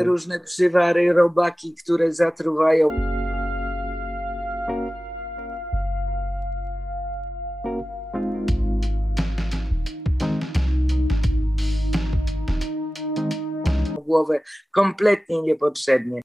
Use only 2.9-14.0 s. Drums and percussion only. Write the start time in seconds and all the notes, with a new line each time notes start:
8.48 kick, closed hi-hat
8.83 closed hi-hat
9.17 snare, closed hi-hat
9.38 snare
9.51 snare, closed hi-hat
9.86 closed hi-hat
10.06 kick
10.20 snare, closed hi-hat
10.41 snare
10.55 snare, closed hi-hat
10.89 closed hi-hat
11.10 snare
11.23 kick, closed hi-hat
11.58 open hi-hat
11.93 snare, closed hi-hat
12.13 kick
12.27 closed hi-hat
12.48 snare
12.61 closed hi-hat
12.95 closed hi-hat
13.16 closed hi-hat
13.31 closed hi-hat
13.66 snare, closed hi-hat
13.85 closed hi-hat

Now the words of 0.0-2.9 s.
Mm. różne przywary, robaki, które zatruwają